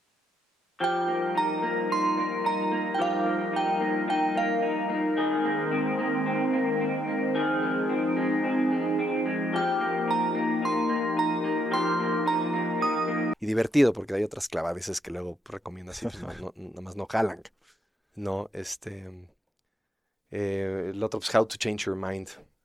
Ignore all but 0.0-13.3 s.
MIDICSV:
0, 0, Header, 1, 4, 480
1, 0, Start_track
1, 0, Key_signature, -3, "major"
1, 0, Tempo, 545455
1, 708, Time_signature, 4, 2, 24, 8
1, 11735, End_track
2, 0, Start_track
2, 0, Title_t, "Synth bell"
2, 0, Program_c, 0, 98
2, 738, Note_on_c, 0, 79, 78
2, 1210, Note_on_c, 0, 82, 81
2, 1217, Note_off_c, 0, 79, 0
2, 1690, Note_on_c, 0, 84, 87
2, 1693, Note_off_c, 0, 82, 0
2, 2166, Note_on_c, 0, 82, 73
2, 2174, Note_off_c, 0, 84, 0
2, 2588, Note_off_c, 0, 82, 0
2, 2591, Note_on_c, 0, 79, 48
2, 2641, Note_off_c, 0, 79, 0
2, 2654, Note_on_c, 0, 77, 70
2, 3135, Note_off_c, 0, 77, 0
2, 3136, Note_on_c, 0, 79, 71
2, 3597, Note_off_c, 0, 79, 0
2, 3607, Note_on_c, 0, 79, 69
2, 3845, Note_off_c, 0, 79, 0
2, 3849, Note_on_c, 0, 77, 66
2, 4286, Note_off_c, 0, 77, 0
2, 8411, Note_on_c, 0, 79, 66
2, 8893, Note_on_c, 0, 82, 71
2, 8894, Note_off_c, 0, 79, 0
2, 9328, Note_off_c, 0, 82, 0
2, 9373, Note_on_c, 0, 84, 73
2, 9846, Note_on_c, 0, 82, 70
2, 9855, Note_off_c, 0, 84, 0
2, 10326, Note_on_c, 0, 84, 83
2, 10331, Note_off_c, 0, 82, 0
2, 10801, Note_on_c, 0, 82, 79
2, 10812, Note_off_c, 0, 84, 0
2, 11284, Note_on_c, 0, 87, 75
2, 11289, Note_off_c, 0, 82, 0
2, 11723, Note_off_c, 0, 87, 0
2, 11735, End_track
3, 0, Start_track
3, 0, Title_t, "Analog synth pad"
3, 0, Program_c, 1, 89
3, 706, Note_on_c, 1, 63, 56
3, 706, Note_on_c, 1, 70, 74
3, 707, Note_on_c, 1, 65, 61
3, 709, Note_on_c, 1, 55, 63
3, 4513, Note_off_c, 1, 65, 0
3, 4514, Note_off_c, 1, 55, 0
3, 4545, Note_on_c, 1, 51, 70
3, 4546, Note_on_c, 1, 56, 59
3, 4548, Note_on_c, 1, 60, 60
3, 6432, Note_off_c, 1, 63, 0
3, 6432, Note_off_c, 1, 70, 0
3, 6448, Note_off_c, 1, 51, 0
3, 6448, Note_off_c, 1, 56, 0
3, 6472, Note_on_c, 1, 53, 65
3, 6473, Note_on_c, 1, 68, 77
3, 6476, Note_on_c, 1, 63, 64
3, 8353, Note_off_c, 1, 60, 0
3, 8372, Note_off_c, 1, 68, 0
3, 8373, Note_off_c, 1, 63, 0
3, 8385, Note_on_c, 1, 63, 62
3, 8387, Note_on_c, 1, 58, 64
3, 8388, Note_on_c, 1, 67, 76
3, 11735, Note_off_c, 1, 53, 0
3, 11735, Note_off_c, 1, 58, 0
3, 11735, Note_off_c, 1, 63, 0
3, 11735, Note_off_c, 1, 67, 0
3, 11735, End_track
4, 0, Start_track
4, 0, Title_t, "Clean electric guitar"
4, 0, Program_c, 2, 27
4, 706, Note_on_c, 2, 53, 65
4, 710, Note_on_c, 2, 67, 51
4, 949, Note_on_c, 2, 58, 45
4, 1189, Note_on_c, 2, 63, 48
4, 1426, Note_off_c, 2, 58, 0
4, 1429, Note_on_c, 2, 58, 48
4, 1668, Note_off_c, 2, 63, 0
4, 1671, Note_on_c, 2, 63, 46
4, 1909, Note_off_c, 2, 58, 0
4, 1913, Note_on_c, 2, 58, 51
4, 2147, Note_off_c, 2, 63, 0
4, 2150, Note_on_c, 2, 63, 46
4, 2387, Note_off_c, 2, 58, 0
4, 2391, Note_on_c, 2, 58, 44
4, 2618, Note_off_c, 2, 53, 0
4, 2624, Note_off_c, 2, 67, 0
4, 2629, Note_on_c, 2, 53, 63
4, 2635, Note_on_c, 2, 67, 52
4, 2865, Note_off_c, 2, 58, 0
4, 2869, Note_on_c, 2, 58, 47
4, 3103, Note_off_c, 2, 63, 0
4, 3107, Note_on_c, 2, 63, 50
4, 3346, Note_off_c, 2, 58, 0
4, 3350, Note_on_c, 2, 58, 49
4, 3586, Note_off_c, 2, 63, 0
4, 3590, Note_on_c, 2, 63, 50
4, 3827, Note_off_c, 2, 58, 0
4, 3830, Note_on_c, 2, 58, 52
4, 4066, Note_off_c, 2, 63, 0
4, 4069, Note_on_c, 2, 63, 47
4, 4306, Note_off_c, 2, 58, 0
4, 4309, Note_on_c, 2, 58, 48
4, 4547, Note_off_c, 2, 53, 0
4, 4550, Note_on_c, 2, 51, 67
4, 4552, Note_off_c, 2, 67, 0
4, 4555, Note_on_c, 2, 68, 56
4, 4788, Note_off_c, 2, 58, 0
4, 4792, Note_on_c, 2, 58, 48
4, 5026, Note_off_c, 2, 63, 0
4, 5029, Note_on_c, 2, 60, 48
4, 5260, Note_off_c, 2, 58, 0
4, 5270, Note_on_c, 2, 58, 48
4, 5505, Note_off_c, 2, 60, 0
4, 5508, Note_on_c, 2, 60, 50
4, 5738, Note_off_c, 2, 58, 0
4, 5749, Note_on_c, 2, 58, 53
4, 5984, Note_off_c, 2, 60, 0
4, 5988, Note_on_c, 2, 60, 45
4, 6216, Note_off_c, 2, 58, 0
4, 6226, Note_on_c, 2, 58, 42
4, 6464, Note_off_c, 2, 51, 0
4, 6467, Note_on_c, 2, 51, 69
4, 6469, Note_off_c, 2, 68, 0
4, 6472, Note_on_c, 2, 68, 54
4, 6515, Note_off_c, 2, 58, 0
4, 6708, Note_on_c, 2, 56, 48
4, 6943, Note_off_c, 2, 60, 0
4, 6946, Note_on_c, 2, 60, 44
4, 7176, Note_off_c, 2, 56, 0
4, 7186, Note_on_c, 2, 56, 48
4, 7417, Note_off_c, 2, 60, 0
4, 7428, Note_on_c, 2, 60, 47
4, 7658, Note_off_c, 2, 56, 0
4, 7668, Note_on_c, 2, 56, 49
4, 7899, Note_off_c, 2, 60, 0
4, 7910, Note_on_c, 2, 60, 49
4, 8136, Note_off_c, 2, 56, 0
4, 8147, Note_on_c, 2, 56, 49
4, 8384, Note_off_c, 2, 51, 0
4, 8388, Note_on_c, 2, 53, 67
4, 8390, Note_off_c, 2, 68, 0
4, 8394, Note_on_c, 2, 67, 54
4, 8436, Note_off_c, 2, 56, 0
4, 8437, Note_off_c, 2, 60, 0
4, 8626, Note_on_c, 2, 58, 49
4, 8868, Note_on_c, 2, 63, 49
4, 9104, Note_off_c, 2, 58, 0
4, 9107, Note_on_c, 2, 58, 49
4, 9344, Note_off_c, 2, 63, 0
4, 9348, Note_on_c, 2, 63, 49
4, 9583, Note_off_c, 2, 58, 0
4, 9587, Note_on_c, 2, 58, 48
4, 9825, Note_off_c, 2, 63, 0
4, 9828, Note_on_c, 2, 63, 46
4, 10064, Note_off_c, 2, 58, 0
4, 10068, Note_on_c, 2, 58, 46
4, 10297, Note_off_c, 2, 53, 0
4, 10301, Note_off_c, 2, 67, 0
4, 10308, Note_on_c, 2, 53, 66
4, 10311, Note_on_c, 2, 67, 53
4, 10545, Note_off_c, 2, 58, 0
4, 10549, Note_on_c, 2, 58, 46
4, 10785, Note_off_c, 2, 63, 0
4, 10788, Note_on_c, 2, 63, 49
4, 11026, Note_off_c, 2, 58, 0
4, 11030, Note_on_c, 2, 58, 48
4, 11265, Note_off_c, 2, 63, 0
4, 11268, Note_on_c, 2, 63, 50
4, 11504, Note_off_c, 2, 58, 0
4, 11507, Note_on_c, 2, 58, 56
4, 11735, Note_off_c, 2, 53, 0
4, 11735, Note_off_c, 2, 58, 0
4, 11735, Note_off_c, 2, 63, 0
4, 11735, Note_off_c, 2, 67, 0
4, 11735, End_track
0, 0, End_of_file